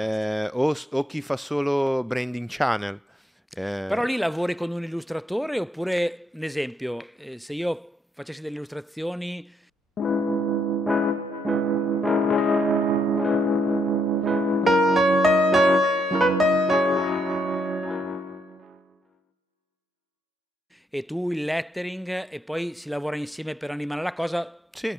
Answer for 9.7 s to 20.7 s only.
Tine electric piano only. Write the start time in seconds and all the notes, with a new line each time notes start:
9.97 G#3 C#4
10.02 E4 B4
10.86 G#3 C#4 E4 B4
11.45 G#3 C#4 E4 B4
12.03 G#3 C#4 E4 A#4
12.30 G#3 C#4
12.35 E4 D#5
13.17 G#3 C#4
13.22 E4 B4
14.23 G#3 C#4 E4 B4
14.63 F#3 C#4
14.68 E4 A#4
15.52 F#3 C#4 E4 A#4
16.11 F#3 C#4 E4 A#4
16.69 F#3 C#4 E4 G#4
16.96 F#3 C#4
17.02 E4 D#5
17.83 F#3 C#4
17.88 E4 A#4
18.59 F#3 C#4 E4 G#4
19.01 F#3 C#4 E4
19.05 A#4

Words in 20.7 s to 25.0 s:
e tu il lettering e poi si lavora insieme per animare la cosa, Sì.